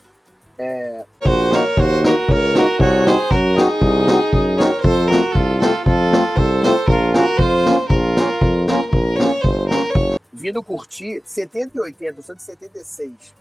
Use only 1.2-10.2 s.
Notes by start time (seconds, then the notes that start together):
1.20 A#4
1.25 A#1 F#4 C5, kick
1.52 A#3 D#4 F#4 A#4 C#5, snare, hi-hat pedal
1.77 D#2 F#4 C5, kick
2.04 A#3 D#4 F#4 A#4, snare, hi-hat pedal
2.28 C#2 A#4 C#5, kick
2.55 A#3 D#4 F#4 A#4, snare, hi-hat pedal
2.79 C2 F#4 C#5, kick
3.06 C4 D#4 F#4 G#4 C5, snare, hi-hat pedal
3.30 F#2 F#4 A#4, kick, snare
3.55 C4 D#4 F#4 G#4, snare, hi-hat pedal
3.81 C2, kick
4.08 C4 D#4 F#4, snare, hi-hat pedal
4.32 F#2, kick
4.58 C4 D#4 F#4 A#4 C#5, snare, hi-hat pedal
4.80 C5
4.84 F2 A4, kick
5.07 A3 C4 F4 F#4 A#4
5.11 snare, hi-hat pedal
5.32 C2 F4 A4, kick
5.58 A3 C4 F4 A4, snare, hi-hat pedal
5.62 F4
5.85 F2 F4 A4, kick
6.12 A3 C4 F4, snare, hi-hat pedal
6.36 C2 A4 C5, kick
6.63 A3 C4 F4 A4 C5, snare, hi-hat pedal
6.87 A#1 F4 A#4, kick
7.14 A#3 C#4 F4 F#4 A#4, snare, hi-hat pedal
7.38 F2 C5, kick
7.42 F4
7.65 A#3 C#4 F4, snare, hi-hat pedal
7.88 A#1 A#4, kick
7.93 F4
8.17 A#3 C#4 F4, snare, hi-hat pedal
8.41 F2, kick
8.67 A#3 C#4 F4 A#4, snare, hi-hat pedal
8.89 A#1 A#4, kick
9.16 C#5, snare
9.20 A#3 C#4 F4
9.41 G1 C5, kick
9.67 A#3 C#4 F4 A#4, snare
9.90 C#5
9.95 F#1, kick
10.10 snare